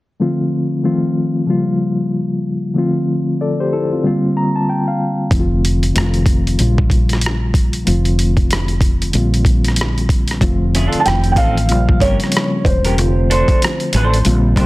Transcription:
0.20 D3 F3 A3 C4 F4
0.83 D#3 F3 A3 C4 F4
1.46 C#3 F3 G3 A#3
1.50 F4
2.74 D3 F3 A3 C4
2.78 F4
3.41 A4 D5
3.60 G4 C5
3.73 E4 A4
3.92 C4 F4
4.03 D3 G3 A#3 C4 F4
4.37 A#5
4.56 A5
4.69 G5
4.88 F5
5.31 F1 D3 F3 A3 C4 E4, kick, closed hi-hat
5.40 F4
5.65 closed hi-hat
5.83 closed hi-hat
5.95 F1 D#3 F3 A3 C4 F4, cross-stick, closed hi-hat
6.14 closed hi-hat
6.26 kick, closed hi-hat
6.47 closed hi-hat
6.57 A#1 C#3 F3 G3 A#3 F4, closed hi-hat
6.78 kick
6.90 kick, closed hi-hat
7.09 cross-stick, closed hi-hat
7.21 closed hi-hat
7.26 cross-stick
7.54 kick, closed hi-hat
7.73 closed hi-hat
7.84 F1 D3 F3 A3 C4 F4, closed hi-hat
8.05 closed hi-hat
8.19 closed hi-hat
8.37 kick, closed hi-hat
8.51 cross-stick, closed hi-hat
8.68 closed hi-hat
8.81 kick, closed hi-hat
9.02 closed hi-hat
9.12 A#1 D3 G3 A#3 C4 F4, closed hi-hat
9.34 closed hi-hat
9.45 kick, closed hi-hat
9.64 cross-stick, closed hi-hat
9.76 closed hi-hat
9.81 cross-stick
9.98 closed hi-hat
10.09 kick, closed hi-hat
10.28 cross-stick, closed hi-hat
10.41 F1 D3 F3 A3 C4 F4, kick, closed hi-hat
10.75 C#4 E4 G#4, closed hi-hat
10.87 D4 F4 A4
10.93 muted fretless electric bass stroke, closed hi-hat
11.00 A5
11.05 F1 D#3 A3 C4 G5, muted clean electric guitar stroke, cross-stick, closed hi-hat
11.24 closed hi-hat
11.32 G5
11.36 A1 C4 D#4 F5, kick, closed hi-hat
11.40 A4
11.57 closed hi-hat
11.69 A#1 C#3 F3 G3 A#3 F4, closed hi-hat
11.89 kick
12.00 G1 C#3 F3 G3 A#3 C4 C#4 G4 A#4 C#5, kick, closed hi-hat
12.09 C#4
12.20 cross-stick, closed hi-hat
12.32 closed hi-hat
12.37 cross-stick
12.65 E1 C5, kick, closed hi-hat
12.85 C#4 G4 A#4, closed hi-hat
12.97 F1 D3 F3 A3 C4 F4, closed hi-hat
13.30 D4 A4 C5, closed hi-hat
13.48 muted fretless electric bass stroke, kick, closed hi-hat
13.62 muted clean electric guitar stroke, cross-stick, closed hi-hat
13.80 closed hi-hat
13.93 A1 D4 A4 C5, closed hi-hat
14.14 closed hi-hat
14.25 A#1 D3 G3 A#3 C4 F4, closed hi-hat
14.56 C2 D3 G3 A#3 C4 D4 G4 C5, kick, closed hi-hat

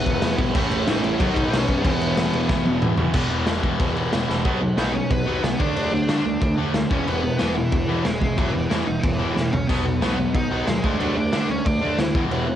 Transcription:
Already playing: E2 B2 E3 G#3 B3 E4 B4
0.06 E1, kick, crash
0.22 E2 E3 G#3 B3 E4, snare, crash
0.38 B1 E2 B2 E3 G#3 B3 E4, kick, crash
0.54 A1 A2 E3 A3 C#4 E4, kick, crash
0.71 A1, crash
0.87 A1 A2 E3 A3 C#4 D#4 E4 D#5, snare, crash
1.03 A1 A2 E3 A3 C#4 E4, crash
1.19 B1 B2 D#3 F#3 B3 D#4 F#4, kick, crash
1.34 B1 D#4 D#5, kick, crash
1.49 B1 B2 D#3 F#3 B3 D#4 D#5, crash
1.53 D#4, snare
1.58 C#4 C#5
1.68 F#2 B2 D#3 F#3 B3 D#4, kick, crash
1.83 E1 E2 B2 E3 G#3 B3 E4 B4, kick, crash
1.87 E3
2.00 E1, crash
2.17 E1 E3 G#3 B3 E4, snare, crash
2.33 E1 E3 G#3 B3 E4, crash
2.49 B1 E3 G#3 B3 E4, kick, snare
2.66 E1, high tom
2.82 E2 E3 G#3 B3 E4, mid tom
2.98 E1 E2 B2 E3 G#3 B3 E4, floor tom
3.14 E1 E2 B2 E3, kick, crash
3.30 E1 E2 B2 E3, crash
3.47 E1 E2 B2 E3, snare, crash
3.63 E1 E2 B2 E3, kick, crash
3.79 E1 E2 B2 E3, kick, crash
3.96 E1 E2 B2 E3, crash
4.12 E1 E2 B2 E3, snare, crash
4.29 E1 E2 B2 E3, snare
4.45 B1 B2 F#3 B3 D#4, kick, crash
4.61 B2 F#3
4.77 B1 B2 F#3 B3 D#4 D#5, snare, crash
4.93 B2 F#3 B3 C#4 D#4 C#5
5.10 B2 F#3 B3 B4, kick, crash
5.26 B1 B2 F#3 B3
5.42 B1 B2 F#3 B3 D#4 B4, snare, crash
5.59 D2 D3 F#3 A3 D4 D5, kick
5.75 D2 D3 A3 D4, crash
5.92 D2 D3 A3 D4 D5
6.08 D3 F#3 A3 D4, snare, crash
6.25 D2 D3 A3
6.41 D2 D3 A3, kick, crash
6.57 D3 F#3 A3 D4
6.74 D2 D3 A3, snare, crash
6.89 E1 E2 B2 E3 G#3 B3 C#4 E4 C#5, kick
7.07 E1 E2 B2 E3 B3 B4, crash
7.23 E2 B2
7.39 E1 E2 B2 E3 G#3 B3 E4, snare, crash
7.56 E2 B2 E3 E4
7.72 E2 B2, kick, crash
7.88 E1 E2 B2 E3 G#3 B3 E4
8.05 E1 E2 B2 G#3 G#4, snare, crash
8.20 C#2 E2 B2 E3 G#3 B3 E4, kick
8.37 E1 E2 B2 E3 F#3 F#4, kick, crash
8.53 E1 E2 B2 E3 E4
8.69 E2 B2 E3 G#3 B3 E4, snare, crash
8.86 E1 E2 B2 D#4 D#5
9.01 E1 E2 B2 E3 E4, kick, crash
9.19 E2 B2 E3 G#3 B3 E4
9.34 E1 E2 B2 E3 E4, snare
9.51 B1 E2 B2 C#4 C#5, floor tom
9.67 B1 B2 F#3 B3 D#4 B4, kick, splash, crash
9.85 B2 F#3
10.01 B1 B2 F#3 B3, snare, crash
10.18 B2 F#3 B3 D#4
10.34 B2 F#3 D#4 D#5, kick, crash
10.51 B1 B2 F#3 B3
10.66 D#2 B2 F#3 G#3 B3 D#4 G#4, snare, crash
10.83 D2 D3 F#3 A3 D4, kick
10.99 D2 D3 F#3 A3 D4 F#4, crash
11.16 D2 D3 A3 D4 D5
11.32 D3 F#3 A3 D4, snare, crash
11.49 D2 D3 A3 C#4 C#5
11.65 D2 D3 A3 D4 D5, kick, crash
11.81 D3 F#3 A3 D4
11.98 D2 D3 E3 A3 E4, snare, crash
12.14 E1 E2 B2 E3 G#3 B3 E4, kick
12.31 E1 E2 B2 E3, crash
12.48 E2 B2

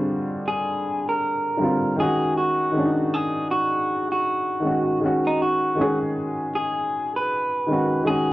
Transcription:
Already playing: D3 G3 G#3 C4 D4 F4
0.48 G#4
1.09 A#4
1.57 D3 G3 C4
1.64 F4
1.96 D#3 G#3 G#4
2.00 C#4 F#4
2.37 F#4
2.72 D#3 G#3
2.76 C#4 D4
2.85 D#4
3.14 G#4
3.51 F#4
4.12 F#4
4.60 D#3 G#3
4.64 C#4 F#4
4.99 D#3 G#3
5.04 C#4 F#4
5.27 D#4
5.42 F#4
5.75 D#3 G#3
5.79 C#4 G#4
6.55 G#4
7.16 B4
7.67 D#3 G#3 C#4
7.73 F#4
8.03 D#3 G#3
8.07 C#4 F#4 G#4

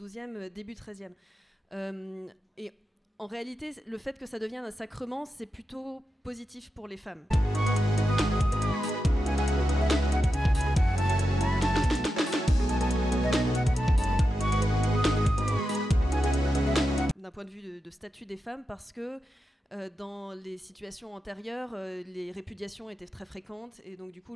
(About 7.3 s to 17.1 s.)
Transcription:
7.33 G#1 D#3 G#3 B3 D#4 F#4 G#4 B4 D#5 F#5, kick, closed hi-hat
7.45 G#4
7.55 D#4 C#6, closed hi-hat
7.66 G#3 G#4 B4 D#5 F#5, closed hi-hat
7.76 D#4, closed hi-hat
7.88 G#4
7.98 G#3 D#4 G#4 B4 D#5 F#5, closed hi-hat
8.09 B4 D#6
8.19 G#1 D#4, snare, closed hi-hat
8.31 G#3 G#4 B4 D#5 F#5 D#6
8.41 D#4, kick, closed hi-hat
8.52 G#1 G#3 G#4 B4 D#5 B5, closed hi-hat
8.62 D#4, closed hi-hat
8.74 G#4
8.83 G#3 D#4 G#4 B4 D#5 B5, open hi-hat
8.89 closed hi-hat
8.95 B4
9.05 C#2 E3 C#4 D#4 G#4 B4 E5 F#5, kick, closed hi-hat
9.17 F#4
9.26 D#4 G#5, closed hi-hat
9.38 C#4 G#4 B4 D#5 E5 F#5 G#5, closed hi-hat
9.48 D#4, closed hi-hat
9.59 F#4
9.69 C#4 D#4 G#4 B4 D#5 E5 F#5, closed hi-hat
9.81 G#4 E5
9.91 D#4 E5, snare, closed hi-hat
10.02 C#4 F#4 G#4 B4 D#5 E5 F#5
10.12 D#4 F#5, closed hi-hat
10.23 C#4 G#4 B4 D#5 E5 F#5 B5, kick, closed hi-hat
10.33 C#2 D#4 G#5, closed hi-hat
10.45 F#4, kick
10.55 C#4 D#4 G#4 B4 D#5 E5 G#5 B5, open hi-hat
10.61 closed hi-hat
10.67 G#4
10.76 F#1 G#3 A3 E4 F#4 C#5 E5 F#5 G#5 A5, kick, closed hi-hat
10.88 G#4
10.98 E4 A5, closed hi-hat
11.09 F#4 A4 C#5 E5 G#5 A5, closed hi-hat
11.19 E4, closed hi-hat
11.31 G#4
11.41 E4 F#4 C#5 E5 G#5 A5 B5, closed hi-hat
11.53 A4
11.62 E4 A5, snare, closed hi-hat
11.74 F#4 G#4 C#5 E5 G#5 A5, snare
11.84 B1 E4, kick, closed hi-hat
11.91 snare
11.95 E4, closed hi-hat
12.05 G#4, snare, closed hi-hat
12.16 E4 F#4 C#5 E5 G#5 A5, snare
12.26 C#5, open hi-hat
12.32 snare, closed hi-hat
12.38 E5
12.48 B1 C#3 B3 D#4 G#5, kick, closed hi-hat, crash
12.60 G#4
12.69 D#4 A5, closed hi-hat
12.81 B3 A4 C#5 D#5 G#5 A5, closed hi-hat
12.91 A4, closed hi-hat
13.02 G#4
13.12 B3 D#4 A4 C#5 D#5 G#5, closed hi-hat
13.24 A4 D#5
13.33 D#4 D#5, snare, closed hi-hat
13.45 B3 G#4 A4 C#5 D#5 F#5
13.55 D#4 F#5, closed hi-hat
13.66 B3 A4 C#5 D#5 F#5 B5, kick, closed hi-hat
13.76 A4 A5, closed hi-hat
13.88 F#1 G#4, kick
13.97 B3 D#4 A4 C#5 D#5 A5 B5, open hi-hat
14.04 closed hi-hat
14.09 A4
14.19 G#1 D#3 G#3 B3 D#4 F#4 G#4 B4 D#5 F#5, kick, closed hi-hat
14.31 G#4
14.40 D#4 C#6, closed hi-hat
14.52 G#3 G#4 B4 D#5 F#5, closed hi-hat
14.62 B4, closed hi-hat
14.73 G#4
14.83 G#3 D#4 G#4 B4 D#5 F#5, closed hi-hat
14.95 B4 D#6
15.05 G#1 D#4, snare, closed hi-hat
15.16 G#3 G#4 B4 D#5 F#5 D#6
15.26 D#4, kick, closed hi-hat
15.38 G#1 G#3 G#4 B4 D#5 B5, closed hi-hat
15.48 B4, closed hi-hat
15.59 G#4
15.69 G#3 D#4 G#4 B4 D#5 B5, open hi-hat
15.75 closed hi-hat
15.81 B4
15.90 C#2 E3 C#4 D#4 G#4 D#5 E5 F#5, kick, closed hi-hat
16.02 F#4
16.12 D#4 G#5, closed hi-hat
16.23 C#4 G#4 B4 D#5 E5 F#5 G#5, closed hi-hat
16.34 G#4, closed hi-hat
16.45 F#4
16.55 C#4 D#4 G#4 B4 D#5 E5 F#5, closed hi-hat
16.66 G#4 E5
16.76 D#4 E5, snare, closed hi-hat
16.88 C#4 F#4 G#4 B4 D#5 E5 F#5
16.98 D#4 F#5, closed hi-hat

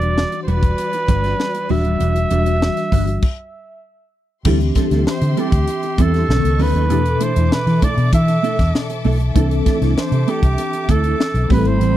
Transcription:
Already playing: E1 E3 G3 D4 F#4 D5
0.01 G3 D4 F#4 B4, closed hi-hat
0.18 snare
0.32 muted clean electric guitar stroke, closed hi-hat
0.42 C5
0.47 E1 G3 D4 F#4 B4, closed hi-hat
0.63 kick, closed hi-hat
0.78 muted clean electric guitar stroke, closed hi-hat
0.93 muted clean electric guitar stroke, closed hi-hat
1.08 G1 G3 D4 F#4 B4, kick, closed hi-hat
1.24 G3 D4 F#4, snare, closed hi-hat
1.39 muted clean electric guitar stroke, snare
1.54 muted clean electric guitar stroke, closed hi-hat
1.69 D#1 E3 G3 D4 F#4 B4 E5, open hi-hat
1.85 G3 D4 F#4 B4, closed hi-hat
2.00 E1 G3 D4 F#4 B4 E5, closed hi-hat
2.16 muted clean electric guitar stroke, closed hi-hat
2.30 E1 E3 G3 D4 F#4 B4, closed hi-hat
2.46 G3 D4 F#4 D5, closed hi-hat
2.62 snare
2.77 muted clean electric guitar stroke, snare, closed hi-hat
2.92 G1 G3 D4 F#4 B4, kick, open hi-hat
3.07 muted clean electric guitar stroke, closed hi-hat
3.22 kick, crash
4.45 D2 E3 G3 C4 D4 E4 G4 A4 E5 C6, kick, crash
4.61 muted clean electric guitar stroke, closed hi-hat
4.75 G3 C4 E4 A4, kick, snare, closed hi-hat
4.91 D2 G3 C4 E4 A4, snare, closed hi-hat
5.06 C5, muted fingered electric bass stroke, snare
5.22 D3, muted clean electric guitar stroke, closed hi-hat
5.37 G3 C4 E4 G4 A4, closed hi-hat
5.52 D2, muted clean electric guitar stroke, kick, closed hi-hat
5.68 muted clean electric guitar stroke, closed hi-hat
5.83 muted clean electric guitar stroke, closed hi-hat
5.98 E2 G3 C4 E4 A4, kick, closed hi-hat
6.13 G3 C4 E4 A4, snare, closed hi-hat
6.29 B1 D3 B3 C#4 A4 D#5 C#6, muted clean electric guitar stroke, snare
6.35 D#3
6.44 C#2, muted clean electric guitar stroke, closed hi-hat
6.59 D2 F#3 C#4 D#4 A4 B4, open hi-hat
6.75 D#2 F#3 C#4 D#4 A4, closed hi-hat
6.90 E2 B2 E3 A3 D4 E4 G4 A4 E5 D6, closed hi-hat
6.99 A4
7.05 muted clean electric guitar stroke, closed hi-hat
7.20 A3 D4 E4 A4 C5, closed hi-hat
7.36 E2 A3 D4 E4 B4, closed hi-hat
7.51 B4, muted fingered electric bass stroke, snare
7.67 E3, muted clean electric guitar stroke, snare, closed hi-hat
7.82 A3 D4 E4 A4 D5, kick, closed hi-hat
7.97 B2, muted clean electric guitar stroke, closed hi-hat
8.13 E3 E5, muted clean electric guitar stroke, kick, closed hi-hat
8.28 muted clean electric guitar stroke, closed hi-hat
8.43 A3 D4 E4 A4, closed hi-hat
8.59 E2, muted clean electric guitar stroke, kick, snare, closed hi-hat
8.75 snare
8.90 muted clean electric guitar stroke, closed hi-hat
9.04 B1 A3 D4 E4 A4, open hi-hat
9.20 muted clean electric guitar stroke, closed hi-hat
9.34 C2 E3 A3 C4 D4 E4 A4 D6, kick, closed hi-hat
9.50 muted clean electric guitar stroke, closed hi-hat
9.66 A3 D4 E4 A4, kick, snare, closed hi-hat
9.81 C2 A3 D4 E4 A4, snare, closed hi-hat
9.98 C5, snare
10.12 C3, muted clean electric guitar stroke, closed hi-hat
10.27 A3 D4 E4 G4 A4, closed hi-hat
10.43 C2, muted clean electric guitar stroke, kick, closed hi-hat
10.58 muted clean electric guitar stroke, closed hi-hat
10.73 muted clean electric guitar stroke, closed hi-hat
10.88 D2 A3 D4 E4 A4, kick, closed hi-hat
11.04 A3 D4 E4 A4, closed hi-hat
11.20 snare
11.34 B1, muted clean electric guitar stroke, closed hi-hat
11.49 A1 G3 A3 C4 E4 G4 B4 C5 B5, kick, open hi-hat
11.58 A4
11.64 G#1 G3 C4 E4 B4 C5, closed hi-hat
11.80 A1 G3 C4 E4 B4, closed hi-hat

